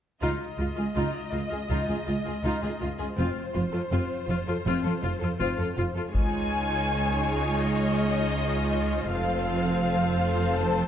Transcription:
0.21 double bass section C#2, cello section C#2, violin section D#4 D#5, viola section F4
0.58 double bass section C#2, cello section C#2, viola section F4, violin section F4
0.75 cello section C#2, viola section F4, violin section G#4
0.95 cello section C#2, double bass section C#2, violin section D#4, viola section F4
1.32 double bass section C#2, cello section C#2, violin section F4, viola section F4
1.50 cello section C#2, viola section F4, violin section G#4
1.69 double bass section C#2, cello section C#2, violin section D#4, viola section F4
1.88 cello section C#2, viola section F4, violin section G#4
2.06 double bass section C#2, cello section C#2, violin section F4, viola section F4
2.25 cello section C#2, viola section F4, violin section G#4
2.44 double bass section C#2, cello section C#2, violin section D#4, viola section F4
2.62 cello section C#2, viola section F4, violin section G#4
2.81 double bass section C#2, cello section C#2, viola section F4, violin section F4
2.98 cello section C#2, viola section F4, violin section G#4
3.16 double bass section F1, cello section F2, violin section C4 C5, viola section F4
3.54 double bass section F1, cello section F2, violin section F4, viola section F4
3.72 cello section F2, viola section F4, violin section A4
3.90 double bass section F1, cello section F2, violin section C4, viola section F4
4.28 double bass section F1, cello section F2, violin section F4, viola section F4
4.47 cello section F2, viola section F4, violin section A4
4.66 double bass section F1, cello section F2, violin section C4, viola section F4
4.84 cello section F2, viola section F4, violin section A4
5.03 double bass section F1, cello section F2, violin section F4, viola section F4
5.20 cello section F2, viola section F4, violin section A4
5.39 double bass section F1, cello section F2, violin section C4, viola section F4
5.57 cello section F2, viola section F4, violin section A4
5.76 double bass section F1, cello section F2, violin section F4, viola section F4
5.94 cello section F2, viola section F4, violin section A4
6.13 cello section C#2, double bass section C#2, viola section D#4 F4, violin section G#4 C#5 G#5, taiko
7.63 violin section D#5
9.11 double bass section F1, cello section F2, viola section C4, violin section A4 C5 F5
10.58 violin section A5

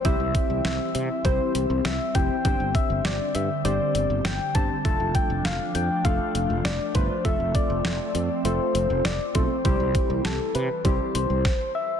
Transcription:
Already playing: analog synth pad C4
0.05 fretless electric bass C2, analog synth pad E3 G3, synth keys C4 E4 G4 C5, soft synth lead E5, kick, closed hi-hat
0.20 fretless electric bass C2
0.35 kick, closed hi-hat
0.50 fretless electric bass C2
0.65 fretless electric bass C2, soft synth lead E5, snare, closed hi-hat
0.95 fretless electric bass C3, closed hi-hat
1.25 fretless electric bass C2, synth keys C4 E4 G4 C5, soft synth lead C5, kick, closed hi-hat
1.55 fretless electric bass C2, closed hi-hat
1.70 fretless electric bass C2
1.85 fretless electric bass C2, soft synth lead E5, snare, closed hi-hat
2.15 fretless electric bass F1, synth keys C4 E4 G4 C5, soft synth lead G5, kick, closed hi-hat
2.45 fretless electric bass G1, analog synth pad D3, synth keys C4 D4 G4 C5, soft synth lead G5, kick, closed hi-hat
2.60 fretless electric bass G1
2.75 soft synth lead E5, kick, closed hi-hat
2.90 fretless electric bass G1
3.05 fretless electric bass G1, soft synth lead D5, snare, closed hi-hat
3.35 fretless electric bass G2, soft synth lead E5, closed hi-hat
3.65 fretless electric bass G1, synth keys C4 D4 G4 C5, soft synth lead D5, closed hi-hat
3.95 fretless electric bass G1, closed hi-hat
4.10 fretless electric bass G1
4.25 fretless electric bass G1, soft synth lead G5, snare, closed hi-hat
4.55 fretless electric bass G1, synth keys C4 D4 G4 C5, soft synth lead A5, kick, closed hi-hat
4.85 fretless electric bass F1, analog synth pad F3 A3 D4, synth keys A3 D4 F4 A4, soft synth lead A5, kick, closed hi-hat
5.00 fretless electric bass F1
5.15 soft synth lead G5, kick, closed hi-hat
5.30 fretless electric bass F1
5.45 fretless electric bass F1, soft synth lead F5, snare, closed hi-hat
5.75 fretless electric bass F2, soft synth lead G5, closed hi-hat
6.05 fretless electric bass F1, synth keys A3 D4 F4 A4, soft synth lead F5, kick, closed hi-hat
6.35 fretless electric bass F1, closed hi-hat
6.50 fretless electric bass F1
6.65 fretless electric bass F1, soft synth lead D5, snare, closed hi-hat
6.95 fretless electric bass G1, synth keys A3 D4 F4 B4, soft synth lead C5, kick, closed hi-hat
7.25 fretless electric bass F1, analog synth pad F3 C4, synth keys A3 C4 F4 A4, soft synth lead E5, kick, closed hi-hat
7.40 fretless electric bass F1
7.55 soft synth lead D5, kick, closed hi-hat
7.70 fretless electric bass F1
7.85 fretless electric bass F1, snare, closed hi-hat
8.15 fretless electric bass F2, closed hi-hat
8.45 fretless electric bass F1, synth keys A3 C4 F4 A4, soft synth lead C5, closed hi-hat
8.75 fretless electric bass F1, closed hi-hat
8.90 fretless electric bass F1
9.05 fretless electric bass F1, soft synth lead D5, snare, closed hi-hat
9.35 fretless electric bass B1, synth keys A3 C4 F4 A4, soft synth lead C5, kick, closed hi-hat
9.65 fretless electric bass C2, analog synth pad E3 G3, synth keys G3 C4 E4 G4, soft synth lead C5, kick, closed hi-hat
9.80 fretless electric bass C2
9.95 kick, closed hi-hat
10.10 fretless electric bass C2
10.25 fretless electric bass C2, soft synth lead A4, snare, closed hi-hat
10.55 fretless electric bass C3, soft synth lead B4, closed hi-hat
10.85 fretless electric bass C2, synth keys G3 C4 E4 G4, soft synth lead C5, kick, closed hi-hat
11.15 fretless electric bass C2, soft synth lead C5, closed hi-hat
11.30 fretless electric bass C2
11.45 kick, snare
11.75 soft synth lead E5

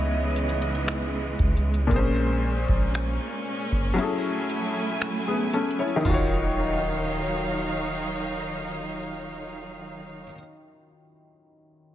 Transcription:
Already playing: 808-style bass C#2, felt piano C#3 B3 D#4 E4 C#5, string section C#3 E3 G#3 B3 D#5
0.36 closed hi-hat
0.49 closed hi-hat
0.62 closed hi-hat
0.75 closed hi-hat
0.88 finger snap, closed hi-hat
1.39 808-style bass C#2, kick, closed hi-hat
1.57 closed hi-hat
1.74 closed hi-hat
1.87 felt piano A#2 A#3
1.91 808-style bass A#1, string section A#3 C#4, felt piano C4 G#4, kick, closed hi-hat
1.96 felt piano C#4 C5
2.69 808-style bass A#1, kick
2.94 finger snap, closed hi-hat
3.72 808-style bass F#1, kick
3.94 felt piano F#3 C#4
3.98 string section F#3 A3 E4 G#5, felt piano E4 G#4, closed hi-hat
4.03 felt piano A4
4.49 closed hi-hat
5.01 finger snap, closed hi-hat
5.28 felt piano B3 G#4
5.53 felt piano C#4 A4, closed hi-hat
5.71 closed hi-hat
5.79 felt piano E4 C#5
5.88 closed hi-hat
5.96 felt piano D#3
6.00 felt piano D#4
6.05 808-style bass D#1, string section D#3 F#3 D#4 C#5 F5, felt piano F4, kick, floor tom, open hi-hat
6.10 felt piano F#4
6.14 felt piano C#5

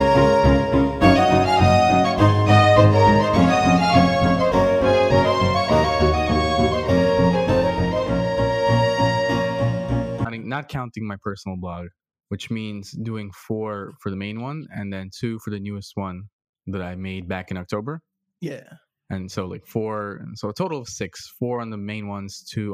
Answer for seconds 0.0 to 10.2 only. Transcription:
Already playing: harpsichord C#3 A#3 F4 A#4, violin section A#4 A#5, flute C#5
0.15 double bass section C#2, harpsichord C#3, cello section C#3, viola section F4
0.44 double bass section C#2, cello section C#3, harpsichord C#3, viola section F4
0.72 double bass section C#2, cello section C#3, harpsichord C#3, viola section F4
1.01 double bass section F#1, harpsichord F#2 A#3 D#4 A#4, cello section F#2, viola section D#4, violin section C#5 C#6, flute F5
1.16 violin section D#5 D#6, flute F#5
1.31 double bass section F#1, harpsichord F#2, cello section F#2, viola section D#4
1.46 violin section F5 F6, flute G#5
1.60 double bass section F#1, cello section F#2, harpsichord F#2, viola section D#4, violin section D#5 D#6, flute F#5
1.89 double bass section F#1, cello section F#2, harpsichord F#2, viola section D#4
2.05 violin section C#5 C#6, flute F5
2.18 double bass section G#1, harpsichord G#2 G#3 C4 D#4 G#4, cello section G#2, viola section D#4, violin section C5 C6, flute D#5
2.47 double bass section G#1, harpsichord G#2, cello section G#2, viola section D#4, violin section D#5 D#6, flute F#5
2.76 double bass section G#1, harpsichord G#2, cello section G#2, viola section D#4, violin section C5 C6, flute D#5
2.91 violin section A#4 A#5, flute C#5
3.06 double bass section G#1, harpsichord G#2, cello section G#2, viola section D#4
3.21 violin section C5 C6, flute D#5
3.33 double bass section F1, harpsichord F2 G#3 C#4 G#4, cello section F2, viola section C#4, violin section C#5 C#6, flute F5
3.48 violin section D#5 D#6, flute F#5
3.64 double bass section F1, harpsichord F2, cello section F2, viola section C#4
3.78 violin section F5 F6, flute G#5
3.93 double bass section F1, harpsichord F2, cello section F2, viola section C#4, violin section C#5 C#6, flute F5
4.23 double bass section F1, cello section F2, harpsichord F2, viola section C#4
4.38 violin section C5 C6, flute D#5
4.52 double bass section F#1, harpsichord F#2 A#3 C#4 F#4, cello section F#2, viola section C#4, violin section A#4 A#5, flute C#5
4.82 double bass section F#1, harpsichord F#2, cello section F#2, viola section C#4, violin section G#4 G#5, flute C5
5.11 double bass section F#1, cello section F#2, harpsichord F#2, viola section C#4, violin section A#4 A#5, flute C#5
5.24 violin section C5 C6, flute D#5
5.40 double bass section F#1, cello section F#2, harpsichord F#2, viola section C#4
5.54 violin section C#5 C#6, flute F5
5.69 cello section D#2, double bass section D#2, harpsichord D#2 A#3 D#4 F#4, viola section F#4, violin section A#4 A#5, flute D#5
5.84 violin section C#5 C#6, flute F5
6.00 cello section D#2, double bass section D#2, harpsichord D#2, viola section F#4
6.13 violin section D#5 D#6, flute F#5
6.27 double bass section D#2, cello section D#2, harpsichord D#2, viola section F#4, violin section C#5 C#6, flute F5
6.58 cello section D#2, double bass section D#2, harpsichord D#2, viola section F#4
6.72 violin section C5 C6, flute D#5
6.87 double bass section F1, harpsichord F2 A#3 C#4 F4, cello section F2, viola section C#4, violin section A#4 A#5, flute C#5
7.18 double bass section F1, harpsichord F2, cello section F2, viola section C#4
7.33 violin section G#4 G#5, flute C5
7.48 double bass section F1, cello section F2, harpsichord F2 C4 D#4 F4, viola section D#4, violin section A4 A5, flute C5
7.62 violin section A#4 A#5, flute C#5
7.78 double bass section F1, harpsichord F2, cello section F2, viola section D#4
7.93 violin section C5 C6, flute D#5
8.07 double bass section A#1, harpsichord A#2, cello section A#2, viola section C#4, violin section A#4 A#5, flute C#5
8.38 double bass section A#1, harpsichord A#2, cello section A#2, viola section C#4
8.68 double bass section A#1, harpsichord A#2, cello section A#2, viola section C#4
8.99 double bass section A#1, harpsichord A#2, cello section A#2, viola section C#4
9.29 double bass section A#1, harpsichord A#2 A#3 C#4 F4, cello section A#2, viola section C#4
9.59 double bass section A#1, harpsichord A#2, cello section A#2, viola section C#4
9.89 double bass section A#1, harpsichord A#2, cello section A#2, viola section C#4
10.19 double bass section A#1, harpsichord A#2, cello section A#2, viola section C#4

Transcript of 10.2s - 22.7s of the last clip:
not not counting my personal blog, which means doing four for the main one and then two for the newest one that I made back in October Yeah. and so like four so a total of six four on the main ones two